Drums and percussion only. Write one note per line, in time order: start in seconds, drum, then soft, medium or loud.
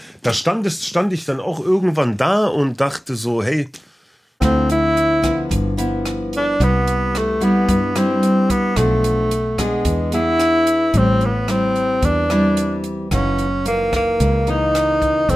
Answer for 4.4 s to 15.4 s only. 4.42 kick medium
4.42 cross-stick medium
4.42 closed hi-hat medium
4.70 closed hi-hat soft
4.97 closed hi-hat soft
5.24 kick medium
5.24 cross-stick medium
5.24 closed hi-hat soft
5.51 kick medium
5.51 closed hi-hat medium
5.78 closed hi-hat soft
6.05 cross-stick medium
6.05 closed hi-hat soft
6.33 closed hi-hat soft
6.60 kick medium
6.60 closed hi-hat soft
6.87 closed hi-hat soft
7.15 cross-stick medium
7.15 closed hi-hat soft
7.41 closed hi-hat soft
7.69 kick medium
7.69 closed hi-hat medium
7.96 cross-stick medium
7.96 closed hi-hat soft
8.23 closed hi-hat soft
8.50 kick medium
8.50 closed hi-hat soft
8.76 kick medium
8.76 cross-stick medium
8.76 closed hi-hat medium
9.04 closed hi-hat soft
9.31 closed hi-hat soft
9.58 kick medium
9.58 cross-stick medium
9.58 closed hi-hat soft
9.85 kick medium
9.85 closed hi-hat medium
10.12 closed hi-hat soft
10.40 cross-stick medium
10.40 closed hi-hat soft
10.67 closed hi-hat soft
10.94 kick soft
10.94 closed hi-hat soft
11.21 closed hi-hat soft
11.48 cross-stick medium
11.48 closed hi-hat soft
11.76 closed hi-hat soft
12.02 kick medium
12.02 closed hi-hat soft
12.30 cross-stick medium
12.30 closed hi-hat soft
12.57 closed hi-hat soft
12.84 closed hi-hat soft
13.11 kick medium
13.11 cross-stick medium
13.11 closed hi-hat soft
13.39 closed hi-hat soft
13.66 closed hi-hat soft
13.93 kick medium
13.93 cross-stick medium
13.93 closed hi-hat soft
14.20 kick medium
14.20 closed hi-hat soft
14.47 closed hi-hat soft
14.75 cross-stick medium
14.75 closed hi-hat soft
15.02 kick medium
15.02 closed hi-hat soft
15.29 kick medium
15.29 closed hi-hat soft